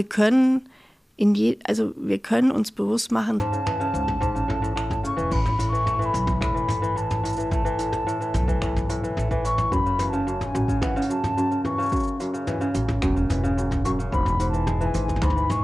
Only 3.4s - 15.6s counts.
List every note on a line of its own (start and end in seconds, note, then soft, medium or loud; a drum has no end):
3.40 3.58 G#2 medium
3.40 5.04 A5 loud
3.40 cabasa medium
3.52 3.79 C#3 medium
3.52 cabasa soft
3.66 3.85 E3 medium
3.66 finger snap medium
3.66 mid tom medium
3.66 cabasa medium
3.80 3.99 C#3 loud
3.80 cabasa soft
3.93 4.16 C#2 loud
3.93 4.19 G#2 medium
3.93 cabasa medium
4.08 kick medium
4.08 mid tom medium
4.20 4.86 A1 loud
4.20 4.40 G#2 loud
4.20 kick loud
4.20 cabasa medium
4.35 4.54 C#3 medium
4.35 cabasa soft
4.48 4.61 A2 loud
4.48 mid tom medium
4.62 4.74 A2 loud
4.62 cabasa soft
4.76 5.09 A2 medium
4.76 finger snap loud
4.76 cabasa medium
4.90 kick medium
4.90 mid tom medium
4.90 cabasa soft
5.03 5.37 C#3 medium
5.03 5.34 C#6 loud
5.03 cabasa medium
5.16 5.29 E1 medium
5.16 5.37 E3 loud
5.16 cabasa soft
5.31 6.10 A1 medium
5.31 5.57 A2 medium
5.31 5.70 B5 loud
5.31 kick loud
5.31 crash loud
5.31 cabasa medium
5.46 mid tom medium
5.46 cabasa soft
5.59 6.12 A2 loud
5.59 closed hi-hat medium
5.59 cabasa medium
5.69 5.98 E3 medium
5.69 6.07 C#6 loud
5.75 cabasa soft
5.86 6.68 A3 medium
5.86 mid tom medium
5.86 cabasa soft
5.99 6.53 E3 loud
5.99 cabasa soft
6.05 6.41 B5 medium
6.13 6.37 B1 loud
6.13 6.40 A2 medium
6.13 closed hi-hat medium
6.13 cabasa medium
6.27 kick medium
6.27 mid tom medium
6.27 cabasa soft
6.41 6.64 E1 medium
6.41 6.95 A2 loud
6.41 6.98 B5 loud
6.41 finger snap medium
6.41 kick loud
6.41 cabasa medium
6.54 6.81 E3 medium
6.54 cabasa soft
6.68 8.03 A1 medium
6.68 7.51 A3 medium
6.68 closed hi-hat loud
6.68 mid tom medium
6.68 cabasa medium
6.82 7.36 E3 medium
6.82 cabasa medium
6.96 7.22 A2 medium
6.96 7.52 A5 medium
6.96 cabasa medium
7.11 mid tom medium
7.11 cabasa soft
7.24 7.78 A2 medium
7.24 closed hi-hat loud
7.24 cabasa medium
7.29 cabasa medium
7.33 cabasa medium
7.36 7.64 E3 medium
7.36 cabasa soft
7.40 cabasa soft
7.51 8.34 A3 medium
7.51 8.58 A5 medium
7.51 kick loud
7.51 mid tom medium
7.51 cabasa medium
7.65 8.19 E3 loud
7.65 cabasa soft
7.79 8.06 A2 medium
7.79 closed hi-hat loud
7.79 cabasa medium
7.93 mid tom medium
7.93 cabasa soft
8.07 8.61 A2 loud
8.07 cabasa medium
8.21 8.47 E3 medium
8.21 cabasa soft
8.34 8.57 B1 loud
8.34 9.16 A3 medium
8.34 closed hi-hat medium
8.34 mid tom medium
8.34 cabasa medium
8.48 9.02 E3 loud
8.48 kick medium
8.48 cabasa medium
8.62 9.13 B1 medium
8.62 8.88 A2 medium
8.62 finger snap medium
8.62 kick loud
8.62 cabasa medium
8.76 mid tom medium
8.76 cabasa soft
8.89 9.43 A2 loud
8.89 closed hi-hat loud
8.89 cabasa medium
9.03 9.29 E3 medium
9.03 cabasa soft
9.16 9.68 A1 medium
9.16 11.16 A3 medium
9.16 mid tom medium
9.16 cabasa medium
9.31 9.77 E3 loud
9.31 kick medium
9.31 cabasa soft
9.44 9.77 A2 medium
9.44 9.74 C#6 loud
9.44 closed hi-hat medium
9.44 cabasa medium
9.58 mid tom medium
9.58 cabasa soft
9.72 10.51 F#1 medium
9.72 10.26 F#2 loud
9.72 10.11 B5 loud
9.72 kick loud
9.72 cabasa medium
9.86 10.12 C#3 medium
9.86 cabasa soft
9.99 10.18 E3 medium
9.99 closed hi-hat medium
9.99 mid tom medium
9.99 cabasa medium
10.09 10.67 C#3 medium
10.09 10.47 A5 loud
10.09 cabasa soft
10.27 10.53 F#2 medium
10.27 cabasa medium
10.41 mid tom medium
10.41 cabasa soft
10.45 10.84 G#5 medium
10.55 10.77 A1 loud
10.55 11.08 F#2 medium
10.55 cabasa medium
10.68 10.95 C#3 medium
10.68 kick medium
10.68 cabasa medium
10.82 11.01 E3 medium
10.82 11.10 F#5 medium
10.82 finger snap medium
10.82 kick loud
10.82 mid tom medium
10.82 cabasa medium
10.96 11.50 C#3 loud
10.96 cabasa soft
11.02 closed hi-hat medium
11.10 11.36 F#2 medium
11.10 11.61 A5 medium
11.10 cabasa medium
11.24 mid tom medium
11.24 cabasa soft
11.38 11.91 F#2 medium
11.38 cabasa medium
11.51 11.77 C#3 medium
11.51 cabasa soft
11.65 11.83 E3 medium
11.65 12.16 C#6 loud
11.65 mid tom medium
11.65 cabasa medium
11.78 12.32 C#3 loud
11.78 cabasa soft
11.82 cabasa soft
11.86 cabasa soft
11.89 12.19 F#2 medium
11.89 kick loud
11.89 cabasa soft
11.92 cabasa medium
11.96 cabasa soft
12.00 cabasa soft
12.03 cabasa soft
12.07 cabasa soft
12.20 12.73 F#2 loud
12.20 closed hi-hat medium
12.20 cabasa medium
12.33 12.59 C#3 medium
12.33 cabasa soft
12.47 12.66 E3 medium
12.47 mid tom medium
12.47 cabasa medium
12.61 13.15 C#3 loud
12.61 cabasa soft
12.74 12.97 A1 loud
12.74 13.01 F#2 medium
12.74 closed hi-hat loud
12.74 cabasa medium
12.88 kick medium
12.88 mid tom medium
12.88 cabasa soft
13.02 13.25 E1 loud
13.02 13.56 F#2 loud
13.02 finger snap medium
13.02 kick loud
13.02 cabasa medium
13.16 13.42 C#3 medium
13.16 cabasa soft
13.30 14.08 E1 medium
13.30 13.48 E3 medium
13.30 closed hi-hat medium
13.30 mid tom medium
13.30 cabasa medium
13.44 13.98 C#3 loud
13.44 cabasa soft
13.57 13.84 F#2 medium
13.57 cabasa medium
13.71 kick medium
13.71 mid tom medium
13.71 cabasa soft
13.85 14.17 F#2 medium
13.85 13.91 C#6 loud
13.85 closed hi-hat medium
13.85 cabasa medium
13.99 14.17 C#3 medium
13.99 cabasa soft
14.12 14.91 E1 loud
14.12 14.39 G#2 medium
14.12 14.46 B5 loud
14.12 kick loud
14.12 cabasa medium
14.26 mid tom medium
14.26 cabasa soft
14.40 14.93 G#2 medium
14.40 closed hi-hat medium
14.40 cabasa medium
14.49 14.80 E3 medium
14.49 14.87 A5 loud
14.54 cabasa soft
14.67 15.49 G#3 medium
14.67 mid tom medium
14.67 cabasa medium
14.81 15.35 E3 medium
14.81 cabasa soft
14.86 15.24 G#5 medium
14.94 15.17 G#1 loud
14.94 15.21 G#2 medium
14.94 closed hi-hat loud
14.94 cabasa medium
15.09 kick medium
15.09 mid tom soft
15.09 cabasa soft
15.16 mid tom soft
15.22 15.45 D2 medium
15.22 15.64 G#2 loud
15.22 15.52 B5 loud
15.22 finger snap medium
15.22 kick loud
15.22 mid tom medium
15.22 cabasa medium
15.30 mid tom medium
15.36 15.62 E3 medium
15.36 cabasa soft
15.50 15.64 E1 medium
15.50 15.64 G#3 medium
15.50 15.64 C#6 loud
15.50 closed hi-hat medium
15.50 mid tom medium
15.50 cabasa medium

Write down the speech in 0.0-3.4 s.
können in je, also wir können uns bewusst machen,